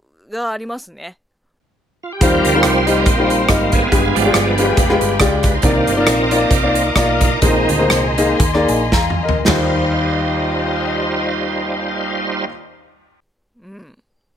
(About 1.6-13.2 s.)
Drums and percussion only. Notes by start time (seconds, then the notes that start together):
2.21 kick, closed hi-hat
2.45 closed hi-hat
2.63 cross-stick, closed hi-hat
2.87 closed hi-hat
3.06 kick, closed hi-hat
3.30 closed hi-hat
3.48 kick, cross-stick, closed hi-hat
3.72 kick, closed hi-hat
3.92 kick, closed hi-hat
4.16 closed hi-hat
4.34 cross-stick, closed hi-hat
4.58 closed hi-hat
4.77 kick, closed hi-hat
4.89 cross-stick
5.01 closed hi-hat
5.20 kick, cross-stick, closed hi-hat
5.43 kick, cross-stick, closed hi-hat
5.62 kick, closed hi-hat
5.87 closed hi-hat
6.07 cross-stick, closed hi-hat
6.31 closed hi-hat
6.51 kick, closed hi-hat
6.75 closed hi-hat
6.96 kick, cross-stick, closed hi-hat
7.21 kick, cross-stick, closed hi-hat
7.42 kick, closed hi-hat
7.69 closed hi-hat
7.90 cross-stick, closed hi-hat
8.18 closed hi-hat
8.40 kick, closed hi-hat
8.54 cross-stick
8.68 closed hi-hat
8.92 kick, snare
9.10 mid tom
9.29 floor tom
9.48 snare, floor tom, ride bell